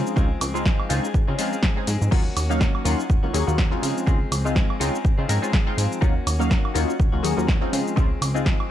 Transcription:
Already playing: F3 G#3 C4 C#4 D#4 F4 G#4
0.07 shaker
0.16 C#2 F3 G#3 C4 C#4 D#4 F4 G#4, kick, shaker
0.41 C#2, open hi-hat, high woodblock, shaker
0.54 G#3 C4 D#4 F4 G#4, shaker
0.65 F3 G#3 C4 G#4, kick, snare, shaker
0.80 high woodblock
0.89 C#2 F3 G#3 C4 C#4 D#4 F4 G#4, open hi-hat, shaker
1.03 G#3 C4 G#4, shaker
1.14 kick, shaker
1.27 C#3 G#3 C4 C#4 D#4 F4 G#4
1.38 F3 G#3 C4 C#4 D#4 F4 G#4, open hi-hat, shaker
1.52 G#3 C4 G#4, shaker
1.63 F3 G#3 C4 G#4, kick, snare, shaker
1.76 G#3 C4 C#4 D#4 G#4
1.87 G#2 F3 G#3 C4 G#4, open hi-hat, shaker
2.02 G#2, shaker
2.11 D#2 F#3 A#3 C#4 D#4 F4 F#4, kick, crash, shaker
2.36 D#2, open hi-hat, high woodblock, shaker
2.49 F#3 A#3 C#4 D#4 F#4 F5, shaker
2.60 A#3 C#4 F#4, kick, snare, shaker
2.75 high woodblock
2.84 D#2 F#3 A#3 C#4 D#4 F4 F#4, open hi-hat, shaker
2.98 C#4 F#4, shaker
3.10 D#1, kick, shaker
3.23 C#2 F#3 A#3 C#4 D#4 F4 F#4
3.33 D#2 F#3 A#3 C#4 D#4 F#4 G#4, open hi-hat, shaker
3.47 D#2 F#3 A#3 C#4 D#4 F4 F#4, shaker
3.58 A#3 C#4 F#4, kick, snare, shaker
3.71 G#3 C4 C#4 D#4 F4 F#4
3.82 C#3 F3 G#3 C4 G#4, open hi-hat, shaker
3.97 shaker
4.06 C#2 F3 G#3 C4 C#4 D#4 F4 G#4, kick, shaker
4.32 C#2, open hi-hat, high woodblock, shaker
4.44 G#3 C4 D#4 F4 G#4, shaker
4.55 F3 G#3 C4 G#4, kick, snare, shaker
4.70 high woodblock
4.79 C#2 F3 G#3 C4 C#4 D#4 F4 G#4, open hi-hat, shaker
4.93 G#3 C4 G#4, shaker
5.05 kick, shaker
5.18 C#3 G#3 C4 C#4 D#4 F4 G#4
5.28 G#2 F3 G#3 C4 C#4 D#4 G#4 A#4, open hi-hat, shaker
5.42 G#3 C4 C#4 D#4 F4 G#4, shaker
5.52 F3 G#3 C4 G#4, kick, snare, shaker
5.66 G#3 C4 D#4 F4 G#4
5.76 G#2 F3 G#3 C4 G#4, open hi-hat, shaker
5.92 shaker
6.01 D#2 F#3 A#3 C#4 D#4 F4 F#4, kick, shaker
6.27 D#2, open hi-hat, high woodblock, shaker
6.39 F#3 A#3 C#4 D#4 F#4 F5, shaker
6.50 A#3 C#4 F#4, kick, snare, shaker
6.65 high woodblock
6.74 D#2 F#3 A#3 C#4 D#4 F4 F#4, open hi-hat, shaker
6.88 C#4 F#4, shaker
7.00 D#1, kick, shaker
7.12 C#2 F#3 A#3 C#4 D#4 F4 F#4
7.23 D#2 F#3 A#3 C#4 D#4 F#4 G#4, open hi-hat, shaker
7.37 D#2 F#3 A#3 C#4 D#4 F4 F#4, shaker
7.47 A#3 C#4 F#4, kick, snare, shaker
7.61 G#3 C4 C#4 D#4 F4 F#4
7.71 C#3 F3 G#3 C4 G#4, open hi-hat, shaker
7.87 shaker
7.96 C#2 F3 G#3 C4 C#4 D#4 F4 G#4, kick, shaker
8.21 C#2, open hi-hat, high woodblock, shaker
8.34 G#3 C4 D#4 F4 G#4, shaker
8.45 F3 G#3 C4 G#4, kick, snare, shaker
8.60 high woodblock

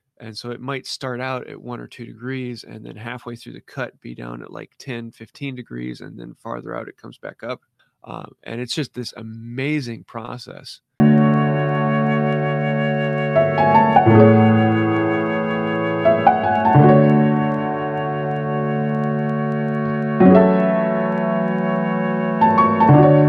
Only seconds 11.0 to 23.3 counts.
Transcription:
Already playing: D3 A3 F#4 C#5
13.36 E5
13.58 G#5
13.74 A5
13.96 F#5
14.06 A2
14.10 E3 A3 G#4
14.15 G#4
14.19 C#5
16.05 E5
16.27 F#5
16.44 G#5
16.65 A5
16.74 D3
16.79 D3 A3 F#4
16.84 F#4
16.89 C#5
20.20 F#3
20.25 E3 C#4 C#5
20.30 G#4
20.35 A4 E5
22.41 A5
22.58 C#6
22.80 A5
22.88 D3
22.93 D3 D4
22.98 F#4
23.03 C#5

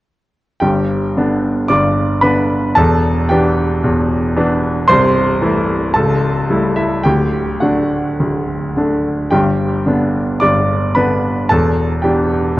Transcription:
0.60 G1 G2 G4 G5
1.17 D3 B3 D4
1.68 G1 G2 D5 D6
2.22 D3 B3 D4 B4 B5
2.75 E1 E2 A4 A5
3.29 E3 B3 D4 G4 G5
3.84 E1 E2
4.36 E3 B3 D4
4.88 C1 C2 C5 C6
5.42 E3 A3 E4
5.94 C#1 C#2 A4 A5
6.50 G3 A3 E4
6.76 E4 E5
7.04 D1 D2 G4 G5
7.60 D3 A3 D4 F#4 F#5
8.20 D1 D2
8.77 D3 A3 D4
9.31 G1 G2 G4 G5
9.86 D3 B3 D4
10.40 G1 G2 D5 D6
10.95 D3 B3 D4 B4 B5
11.49 E1 E2 A4 A5
12.02 E3 B3 D4 G4 G5

